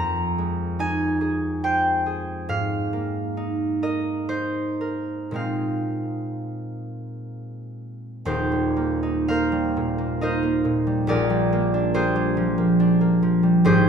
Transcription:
harp
Already playing: F2 C4 D#4 C5 A#5 C6
0.38 G#3
0.79 D#4 G#5
1.21 G#4
1.64 C5 G5
2.06 G#4
2.49 G#2 F5
2.93 A#3
3.37 D#4
3.83 A#4 D#5
4.29 D#4 C5
4.81 A#4
5.31 A#2 G#3 C4 D#4
5.36 F5
8.25 D#1 D#2 D#4 G4 C5
8.52 G3
8.77 A#3
9.03 D#4
9.28 A#3 A#4 C5 F5
9.52 G3
9.77 A#2
9.98 A#3
10.21 D#4 A#4 C5 D#5
10.43 A#3
10.65 A#2
10.87 G3
11.07 A#1 A#2 G#4 A#4 D5
11.30 G3
11.53 A#3
11.74 D4
11.94 A#3 G4 G#4 C5
12.16 G3
12.37 F3
12.58 A#3
12.80 D4
13.01 A#3
13.23 F3
13.43 G3
13.64 G#1 G#2 G4 G#4 C5

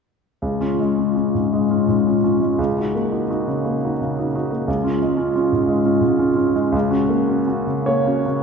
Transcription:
grand piano
0.42 C#2
0.61 C#4 F4
0.80 G#3
0.99 C#4 F4
1.16 C#4 F4
1.35 G#2
1.53 G#3
1.70 C#4 F4
1.88 G#2
2.07 C#4 F4
2.24 C#4 F4
2.41 G#3
2.59 C#2
2.78 D#4 F#4
2.95 A#3
3.12 D#4 F#4
3.30 D#4 F#4
3.47 C#3
3.65 A#3
3.84 D#4 F#4
4.01 C#3
4.19 D#4 F#4
4.35 D#4 F#4
4.51 A#3
4.68 C#2
4.84 C#4 F4
5.02 G#3
5.17 C#4 F4
5.36 C#4 F4
5.52 G#2
5.68 G#3
5.85 C#4 F4
6.01 G#2
6.19 C#4 F4
6.36 C#4 F4
6.55 G#3
6.72 C#2
6.91 C#4 F#4
7.09 A#3
7.28 C#4 F#4
7.47 C#4 F#4
7.67 C#3
7.86 A#3 C#5
8.06 C#4 F#4
8.26 C#3

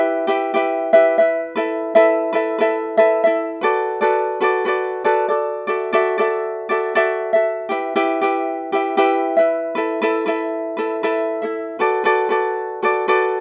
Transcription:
ukulele
Already playing: E4 G4 B4 E5
0.27 E4 G4 B4 E5
0.54 E4 G4 B4 E5
0.93 E4 G4 B4 E5
1.18 E4 B4 E5
1.56 E4 A4 B4 E5
1.95 E4 A4 B4 E5
2.33 E4 A4 B4 E5
2.58 E4 A4 B4 E5
2.97 E4 A4 B4 E5
3.24 E4 A4 E5
3.61 F#4 A4 B4 D5
4.01 F#4 A4 B4 D5
4.41 F#4 A4 B4 D5
4.65 F#4 A4 B4 D5
5.04 F#4 A4 B4 D5
5.29 F#4 A4 D5
5.67 F#4 A4 D5 E5
5.93 F#4 A4 D5 E5
6.18 F#4 A4 D5 E5
6.69 F#4 A4 D5 E5
6.95 F#4 A4 D5 E5
7.33 F#4 A4 E5
7.69 E4 G4 B4 E5
7.96 E4 G4 B4 E5
8.22 E4 G4 B4 E5
8.72 E4 G4 B4 E5
8.97 E4 G4 B4 E5
9.37 E4 B4 E5
9.75 E4 A4 B4 E5
10.02 E4 A4 B4 E5
10.26 E4 A4 B4 E5
10.77 E4 A4 B4 E5
11.03 E4 A4 B4 E5
11.42 E4 A4 E5
11.79 F#4 A4 B4 D5
12.04 F#4 A4 B4 D5
12.29 F#4 A4 B4 D5
12.82 F#4 A4 B4 D5
13.08 F#4 A4 B4 D5

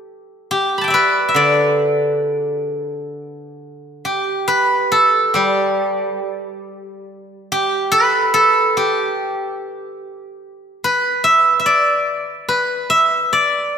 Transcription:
guzheng
Already playing: G4 A4
0.51 G4
0.78 A5 B5
0.84 E5 G5
0.90 B4 D5
1.29 E5
1.34 D3 D5
4.05 G4
4.48 B4
4.92 A4
5.34 G3 G4
7.52 G4
7.92 B4
8.34 A4
8.77 G4
10.84 B4
11.24 E5
11.60 E5
11.66 D5
12.48 B4
12.90 E5
13.33 D5

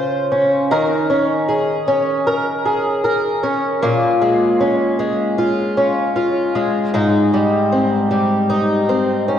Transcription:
twelve-string acoustic guitar
Already playing: C#3 C#4 F4 C5
0.31 C#4
0.71 D#3 A#4
1.10 C#4
1.48 G#4
1.88 C#4
2.27 A#4
2.66 G#4
3.04 A#4
3.43 C#4
3.82 A#2 F4
4.21 G#3
4.60 C#4
4.99 G#3
5.39 F4
5.77 C#4
6.16 F4
6.55 G#3
6.94 G#2 D#4
7.33 G3
7.72 C4
8.11 G3
8.50 D#4
8.89 C4
9.28 C#4

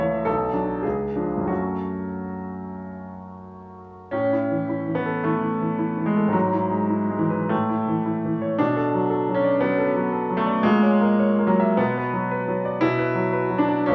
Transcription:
grand piano
Already playing: C#2 A3 E5
0.00 E3 E4 C#5
0.25 B1 A4
0.53 F#3 D4
0.82 C#2 G#4
1.15 F3 D4
1.37 F#2
1.45 F#3 A3 C#4 F#4
4.11 A2 C#4
4.33 E4
4.51 E3
4.69 E4
4.88 E3
4.95 B3
5.06 A4
5.24 E3 A3
5.43 E4
5.62 E3
5.79 E4
5.97 E3
6.06 G#3
6.17 A4
6.28 G#2
6.32 F#3
6.53 E4
6.71 G#3
6.90 E4
7.10 G#3
7.19 E3
7.30 B4
7.49 A2 A3
7.69 E4
7.88 E3
8.06 E4
8.25 E3
8.42 C#5
8.59 B2 D4
8.76 A4
8.94 F#3
9.10 A4
9.28 F#3
9.34 C#4
9.44 D5
9.60 F#3 B3
9.78 A4
9.96 F#3
10.12 A4
10.30 F#3
10.37 A3
10.46 D5
10.63 A#2 G#3
10.83 C#5
11.01 A#3
11.19 C#5
11.38 A#3
11.47 F#3
11.60 E5
11.77 B2 B3
11.98 B4
12.13 F#3
12.31 B4
12.48 F#3
12.65 D5
12.81 B2 E4
12.99 B4
13.15 F#3
13.33 B4
13.50 F#3
13.58 D4
13.69 D5
13.86 C#2 C#4

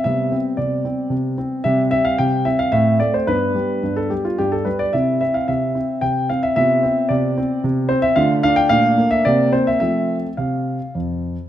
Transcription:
grand piano
0.04 C3 G3 B3 E5
0.32 C4
0.57 C3 D5
0.85 C4
1.10 C3
1.38 C4
1.64 C3 G3 C4 E5
1.91 C4 E5
2.05 F5
2.18 C3 G5
2.45 C4 E5
2.59 F5
2.72 A2 A3 C4 E5
3.00 A3 D5
3.14 C5
3.27 G2 B3 D4 B4
3.55 G3
3.83 G2
3.96 A4
4.10 G3 G4
4.25 F4
4.38 G2 G4
4.52 A4
4.65 G3 B4
4.79 D5
4.93 C3 C4 E4 E5
5.21 C4 E5
5.34 F5
5.48 C3 E5
5.75 C4
6.01 C3 G5
6.29 C4 F5
6.43 E5
6.56 C3 B3 F4 E5
6.83 C4
7.09 C3 D5
7.37 C4
7.64 C3
7.89 C4 C5
8.02 E5
8.16 D3 A3 F4 F5
8.43 D4 F5
8.56 G5
8.69 A#2 A3 D4 F5
8.98 A#3
9.11 E5
9.25 C3 A#3 C4 D5
9.53 C4 C5
9.67 E5
9.80 F3 A3 C4 E5
10.37 C3 F5
10.95 F2

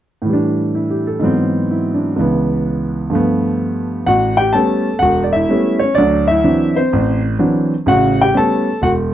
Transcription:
grand piano
0.22 A2 E3
0.29 G3
0.33 D4
0.75 E4
0.90 G4
1.07 A4
1.20 G#2 E3 F#3
1.24 B3 C4
1.71 E4
1.94 D4
2.16 C#2 C#3 E3
2.20 B3
3.10 G2 F3 A3
3.15 B3
4.06 A1 F#4 F#5
4.37 G4 G5
4.53 G3 A3 B3 C#4 A4 A5
4.99 E1 F#4 F#5
5.24 D5
5.33 E4 E5
5.49 G3 A3 B3 C#4
5.79 C#5
5.84 C#4
5.95 D2 F#3 D4 D5
6.28 E4 E5
6.44 E3 F#3 C4 D4
6.76 C4 C5
6.93 A1
7.39 E3 F#3 C4 D4
7.86 A1 C#3 F#4 F#5
8.21 G4 G5
8.34 G3 A3 B3 C#4 A5
8.38 A4
8.82 E1 F#4 F#5

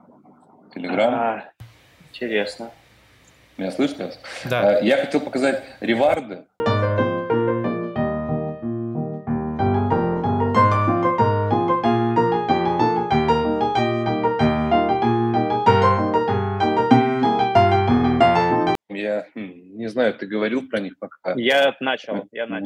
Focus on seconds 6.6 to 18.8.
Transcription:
grand piano
6.66 G#2 D5
6.82 C5
6.98 F3 G#3 C4 C5
7.30 A#2 D4 A#4
7.47 C5
7.64 F3 G#3 A#3 D5
7.96 D#2 G3 D#5
8.28 D#3 G3 A#3
8.62 A#2
8.95 D#3 G3 A#3
9.27 D#2 G3
9.59 G1 G2 G4 G5
9.74 G#4 G#5
9.90 F1 F2 A#4 G5 A#5
10.23 G1 G2 G#4 G#5
10.40 A#4 A#5
10.55 G#2 C5 C6
10.72 D5 D6
10.87 F3 C4 F4
11.03 C5 C6
11.18 G#2 A#4 A#5
11.51 F3 C4 F4 G#4 G#5
11.68 C5 C6
11.84 A#2 G#4 F5 G#5
12.16 F3 A#3 D4 A#4 A#5
12.32 G#4 G#5
12.49 F2 G4 G5
12.65 G#4 G#5
12.79 F3 A#3 D4 A4 A5
12.96 G#4 G#5
13.11 D#2 G4 G5
13.28 A#4 A#5
13.44 G3 A#3 D#4
13.61 G#4 G#5
13.75 A#2 G4 D#5 G5
14.06 G3 A#3 D#4 G4 G5
14.23 A#4 A#5
14.39 D#2 G4 D#5 G5
14.71 G3 A#3 D#4 F4 F5
14.89 G4 G5
15.02 A#2 G#4 G#5
15.34 G3 A#3 D#4 G4 G5
15.50 G#4 G#5
15.66 G2 A#4 A#5
15.82 C5 C6
15.97 G3 A#3 D#4
16.14 A#4 A#5
16.28 G2 G#4 G#5
16.60 G3 A#3 D#4 G4 G5
16.77 A#4 A#5
16.91 C3 G4 E5 G5
17.23 G3 A#3 E4 G#4 G#5
17.39 G4 G5
17.55 G2 F4 F5
17.72 G4 G5
17.88 E1 E2 G#4 G#5
18.04 G4 G5
18.20 F2 F4 F5
18.35 A4 A5
18.51 F3 C4 D#4
18.67 G4 G5

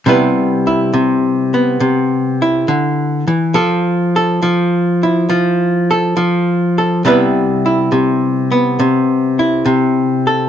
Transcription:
hollow-body jazz guitar
0.06 C3 G3 B3 E4 B4
0.67 E4
0.94 C3
1.54 B3
1.80 C3
2.42 E4
2.68 D3
3.27 E3
3.54 F3 A4
4.16 A4
4.42 F3
5.03 E4
5.29 F3
5.91 A4
6.17 F3
6.78 A4
7.05 C3 G3 B3 E4 B4
7.66 E4
7.92 C3
8.52 B3
8.80 C3
9.39 E4
9.66 C3
10.27 A4

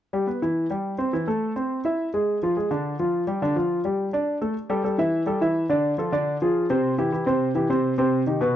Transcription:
grand piano
0.13 G3 G4
0.27 B3 B4
0.42 E3 E4
0.70 G3 G4
0.98 C4 C5
1.13 E3 E4
1.27 A3 A4
1.56 C4 C5
1.85 E4 E5
2.14 G#3 G#4
2.43 F3 F4
2.57 G#3 G#4
2.71 D3 D4
2.99 F3 F4
3.27 G3 G4
3.42 D3 D4
3.56 F3 F4
3.85 G3 G4
4.13 D4 D5
4.42 A3 A4
4.70 G3 G4 A4
4.84 G3 G4 A4
4.98 E3 E4 E5
5.26 G3 G4 A4
5.41 E3 E4 E5
5.69 D3 D4 D5
5.98 F3 F4 A4
6.12 D3 D4 D5
6.42 F3 F4 G#4
6.70 C3 C4 C5
6.98 E3 E4 G4
7.12 E3 E4 G4
7.26 C3 C4 C5
7.55 E3 E4 G4
7.70 C3 C4 C5
7.98 C3 C4 C5
8.27 D#3 D#4 G4
8.41 B2 B3 B4

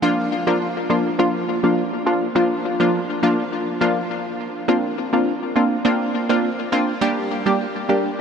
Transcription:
synth stab
0.02 F3 A#3 D4 F4
0.47 F3 A#3 D4 F4
0.90 F3 A#3 D4 F4
1.19 F3 A#3 D4 F4
1.63 F3 A#3 D4 F4
2.06 F3 A#3 D4 F4
2.35 F3 A#3 D4 F4
2.80 F3 A#3 D4 F4
3.23 F3 A#3 D4 F4
3.81 F3 A#3 D4 F4
4.68 A#3 C4 D4 F4
5.13 A#3 C4 D4 F4
5.56 A#3 C4 D4 F4
5.85 A#3 C4 D4 F4
6.29 A#3 C4 D4 F4
6.72 A#3 C4 D4 F4
7.01 G3 A#3 D4 G4
7.46 G3 A#3 D4 G4
7.89 G3 A#3 D4 G4

